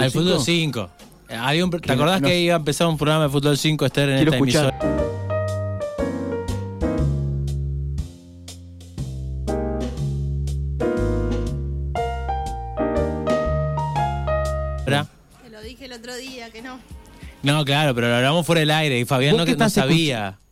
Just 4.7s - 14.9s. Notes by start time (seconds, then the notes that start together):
Already playing: A#4
4.80 C#2 D#3 G3 A#3 D4 D#5, open hi-hat
4.98 G2 A#4 D5, kick, open hi-hat
5.30 D#5
5.48 closed hi-hat
5.80 D5, muted upright bass stroke, open hi-hat
5.98 F#2 E3 A#3 C4 C#4 A#4 C#5, kick, open hi-hat
6.32 A#4
6.48 G2, snare, closed hi-hat
6.81 E3 A#3 C4 D#4, kick, open hi-hat
6.98 C#2, kick, open hi-hat
7.48 closed hi-hat
7.98 F2, kick, open hi-hat
8.48 closed hi-hat
8.81 open hi-hat
8.98 C2, kick, open hi-hat
9.47 G#3 A#3 D#4 G4, closed hi-hat
9.81 snare, open hi-hat
9.97 C#2, kick, open hi-hat
10.47 closed hi-hat
10.79 G#2 A#3 B3 D#4 F4, open hi-hat
10.97 G#1, kick, open hi-hat
11.30 snare
11.47 C#2, closed hi-hat
11.95 C2 A#4 F5, kick, open hi-hat
12.29 G5
12.46 A#1, closed hi-hat
12.77 A#3 D4 D#4 G4 D#5
12.95 D#2 A#4 D5, kick, open hi-hat
13.27 D#5, snare, ride
13.45 D2
13.77 A#5, open hi-hat
13.95 C#2 F5 G#5, kick, open hi-hat
14.27 D#5
14.45 closed hi-hat
14.78 open hi-hat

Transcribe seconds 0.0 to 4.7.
Al fútbol 5? 5. Había un- ¿Te Que acordás no- que iba a empezar un programa de fútbol 5 Esther en esta escucharlo.